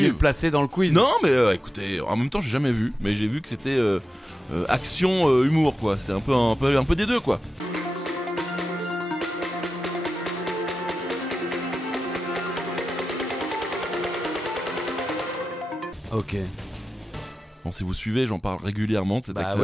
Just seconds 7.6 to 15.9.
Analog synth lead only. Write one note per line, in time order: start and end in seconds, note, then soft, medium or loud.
7.74 7.81 C5 loud
7.85 7.91 F4 medium
7.95 8.02 F4 medium
8.16 8.23 F4 medium
8.27 8.33 F4 medium
8.37 8.44 F4 medium
8.48 8.54 F5 medium
8.58 8.65 F4 medium
8.69 9.34 F5 loud
9.42 9.49 C5 loud
9.53 9.59 F4 medium
9.63 9.70 F4 medium
9.84 9.91 F4 medium
9.95 10.01 F4 medium
10.05 10.11 F4 medium
10.16 10.22 A#4 medium
10.26 10.32 F4 medium
10.37 11.02 A4 loud
11.10 11.16 A#4 loud
11.21 11.27 C4 medium
11.31 11.37 C4 medium
11.52 11.58 C4 medium
11.63 11.69 C4 medium
11.73 11.79 C4 medium
11.84 11.90 A4 medium
11.94 12.00 C4 medium
12.05 12.70 F4 loud
12.78 12.84 A#4 loud
12.88 12.95 C4 medium
12.99 13.05 C4 medium
13.20 13.26 C4 medium
13.30 13.37 C4 medium
13.41 13.47 C4 medium
13.51 13.58 A4 medium
13.62 13.68 C4 medium
13.72 14.37 F4 loud
14.46 14.52 A4 loud
14.56 14.63 C4 medium
14.67 14.73 C4 medium
14.88 14.94 C4 medium
14.98 15.04 C4 medium
15.09 15.15 C4 medium
15.19 15.25 F4 medium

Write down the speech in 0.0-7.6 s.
vouliez le placer dans le quiz. Non, mais euh, écoutez, en même temps, j'ai jamais vu, mais j'ai vu que c'était euh, euh, action, euh, humour, quoi. C'est un peu, un, peu, un peu des deux, quoi.